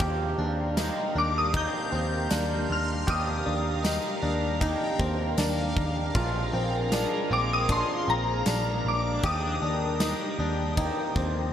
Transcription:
0.00 0.34 D#2 loud
0.00 0.74 D#3 medium
0.00 0.77 A#3 medium
0.00 0.78 D4 medium
0.00 0.38 G4 medium
0.00 6.11 G4 medium
0.00 0.78 G4 loud
0.00 11.53 A#4 medium
0.00 6.12 F5 medium
0.00 11.53 A#5 loud
0.00 kick loud
0.00 ride medium
0.38 0.89 D#2 loud
0.38 0.77 D4 medium
0.38 3.16 C6 medium
0.75 1.51 D#3 medium
0.75 1.54 A#3 medium
0.75 1.55 D4 medium
0.75 1.16 D#4 medium
0.75 snare loud
0.75 ride medium
0.75 tambourine medium
0.80 1.55 G4 medium
1.16 1.66 D#2 loud
1.16 1.53 D4 medium
1.16 1.35 D6 medium
1.38 1.56 D#6 medium
1.52 3.05 D#3 medium
1.52 3.08 A#3 medium
1.52 1.92 D#4 medium
1.52 kick loud
1.52 ride medium
1.56 3.10 D4 medium
1.56 3.10 G4 medium
1.56 2.74 G6 loud
1.92 2.26 D#2 medium
1.92 2.30 C4 medium
2.30 2.65 D#2 loud
2.30 3.08 D4 medium
2.30 snare loud
2.30 ride medium
2.30 tambourine medium
2.69 3.04 D#2 loud
2.69 5.37 F5 medium
2.69 3.10 F6 medium
3.06 3.42 D#2 loud
3.06 4.58 D#3 medium
3.06 4.62 A#3 medium
3.06 3.46 G4 loud
3.06 kick loud
3.06 ride medium
3.10 4.63 D4 medium
3.10 4.64 G4 medium
3.10 4.59 D#6 medium
3.46 3.97 D#2 loud
3.46 3.84 D4 medium
3.84 4.22 D#4 medium
3.84 6.50 G5 medium
3.84 snare loud
3.84 ride medium
3.84 tambourine medium
4.22 4.74 D#2 loud
4.22 4.61 D4 medium
4.59 6.14 D#3 medium
4.59 6.16 A#3 medium
4.59 4.99 D#4 loud
4.59 kick loud
4.59 ride medium
4.64 6.16 D4 loud
4.64 6.17 G4 medium
4.99 5.34 D#2 medium
4.99 5.38 C4 medium
4.99 kick loud
5.38 5.72 D#2 loud
5.38 6.15 D4 medium
5.38 snare loud
5.38 ride medium
5.38 tambourine medium
5.76 6.11 D#2 loud
5.76 kick loud
6.14 6.49 A#1 loud
6.14 6.92 A#2 medium
6.14 6.88 F3 medium
6.14 6.90 G#3 medium
6.14 6.92 D4 loud
6.14 6.54 F4 medium
6.14 6.93 F4 medium
6.14 9.20 G#4 medium
6.14 9.20 F5 medium
6.14 kick loud
6.14 ride medium
6.53 7.04 A#1 loud
6.53 6.92 C4 medium
6.89 7.29 F3 medium
6.89 7.30 G#3 medium
6.89 7.31 D4 medium
6.89 snare loud
6.89 ride medium
6.89 tambourine medium
6.94 7.29 F4 medium
7.30 7.82 A#1 loud
7.30 7.70 G#3 medium
7.30 7.69 C4 medium
7.30 7.70 D4 soft
7.30 7.69 F4 medium
7.30 7.52 D6 loud
7.53 7.72 D#6 loud
7.67 9.22 A#2 medium
7.67 9.21 F3 medium
7.67 9.24 G#3 medium
7.67 8.08 D4 loud
7.67 kick loud
7.67 ride medium
7.72 9.25 D4 medium
7.72 9.26 F4 medium
7.72 8.10 C6 medium
8.08 8.42 A#1 medium
8.08 8.47 C4 medium
8.08 8.88 A#5 loud
8.46 8.80 A#1 loud
8.46 9.24 D4 medium
8.46 snare loud
8.46 ride medium
8.46 tambourine medium
8.85 9.19 A#1 loud
8.85 9.26 D6 loud
9.22 9.57 D#2 loud
9.22 10.75 D#3 medium
9.22 10.77 A#3 medium
9.22 11.53 G4 medium
9.22 9.62 G4 loud
9.22 11.53 G5 medium
9.22 11.51 D#6 loud
9.22 kick loud
9.22 ride medium
9.26 10.79 D4 medium
9.26 10.81 G4 medium
9.62 10.13 D#2 loud
9.62 10.00 D4 medium
10.00 10.39 D#4 medium
10.00 snare loud
10.00 ride medium
10.00 tambourine medium
10.39 10.90 D#2 loud
10.39 10.77 D4 medium
10.75 11.53 D#3 medium
10.75 11.53 A#3 medium
10.75 11.15 D#4 loud
10.75 kick loud
10.75 ride medium
10.79 11.53 D4 loud
10.79 11.53 G4 medium
11.16 11.50 D#2 loud
11.16 11.53 C4 medium
11.16 kick medium

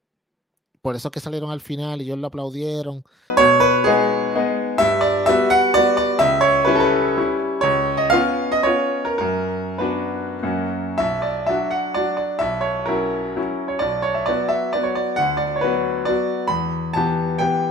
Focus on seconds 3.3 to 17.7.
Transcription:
3.37 3.85 B2 medium
3.37 3.61 C#5 loud
3.60 3.85 B4 loud
3.84 4.31 G#3 medium
3.84 4.31 B3 medium
3.84 4.31 D#4 medium
3.84 4.57 G#4 loud
4.35 4.77 G#3 medium
4.35 4.77 B3 medium
4.35 4.77 D#4 medium
4.78 5.26 G2 medium
4.78 5.03 E5 loud
5.01 5.27 D5 loud
5.26 5.72 G3 medium
5.26 5.72 B3 medium
5.26 5.73 F#4 medium
5.26 5.52 E5 loud
5.50 5.75 F#5 loud
5.74 6.18 G3 medium
5.74 6.18 B3 medium
5.74 6.18 F#4 medium
5.74 5.96 D5 loud
5.97 6.20 D5 loud
6.19 6.66 C#2 medium
6.19 6.43 E5 loud
6.41 6.67 C#5 loud
6.65 7.12 G3 medium
6.65 7.13 C#4 medium
6.65 7.13 E4 medium
6.65 6.74 B4 medium
6.75 6.83 A4 medium
6.80 7.39 B4 medium
7.17 7.59 G3 medium
7.17 7.59 C#4 medium
7.17 7.59 E4 medium
7.61 8.11 C#2 medium
7.61 7.98 C#5 medium
7.97 8.11 D#5 medium
8.10 8.62 B3 medium
8.10 8.62 C#4 medium
8.10 8.62 F4 medium
8.10 8.51 F5 loud
8.52 8.66 D#5 medium
8.63 9.17 B3 soft
8.63 9.17 C#4 soft
8.63 9.17 F4 medium
8.63 9.06 C#5 medium
9.05 9.17 A#4 medium
9.18 9.78 F#2 medium
9.18 9.79 A#4 medium
9.78 10.38 B3 medium
9.78 10.38 D4 medium
9.78 10.39 F#4 medium
9.78 10.41 B4 medium
10.43 10.98 F#2 medium
10.43 10.96 A#3 soft
10.43 10.96 C#4 soft
10.43 10.97 F#4 soft
10.98 11.48 B1 medium
10.98 11.23 E5 medium
11.22 11.48 D5 medium
11.46 11.93 F#3 soft
11.46 11.93 D4 soft
11.46 11.93 F#4 medium
11.46 11.72 E5 medium
11.71 11.95 F#5 medium
11.94 12.37 F#3 soft
11.94 12.37 D4 soft
11.94 12.38 F#4 soft
11.94 12.15 D5 medium
12.17 12.40 D5 medium
12.39 12.87 B1 medium
12.39 12.63 E5 medium
12.61 12.87 C#5 medium
12.86 13.33 F#3 soft
12.86 13.33 C#4 soft
12.86 13.33 E4 medium
12.86 13.70 A#4 medium
13.36 13.78 F#3 soft
13.36 13.78 C#4 soft
13.36 13.78 E4 soft
13.68 13.81 C#5 medium
13.79 14.26 B1 medium
13.79 14.03 D5 medium
14.02 14.15 C#5 medium
14.14 14.27 E5 medium
14.26 14.71 F#3 soft
14.26 14.71 B3 soft
14.26 14.71 F#4 medium
14.26 14.51 D5 medium
14.49 14.73 E5 medium
14.73 15.14 F#3 soft
14.73 15.14 B3 soft
14.73 15.14 F#4 soft
14.73 14.85 D5 medium
14.83 14.95 C#5 medium
14.95 15.17 D5 medium
15.16 15.62 D2 medium
15.16 15.39 F#5 medium
15.37 15.54 D5 medium
15.56 15.63 C#5 medium
15.61 16.04 F#3 soft
15.61 16.04 B3 soft
15.61 16.04 F#4 medium
15.61 16.07 B4 medium
16.05 16.47 F#3 soft
16.05 16.47 B3 soft
16.05 16.47 F#4 soft
16.05 16.49 D5 medium
16.48 16.94 E2 medium
16.48 16.94 B5 medium
16.93 17.36 E3 medium
16.93 17.36 B3 soft
16.93 17.36 G4 medium
16.93 17.38 A5 medium
17.38 17.70 E3 soft
17.38 17.70 B3 soft
17.38 17.70 G4 soft
17.38 17.70 G5 medium

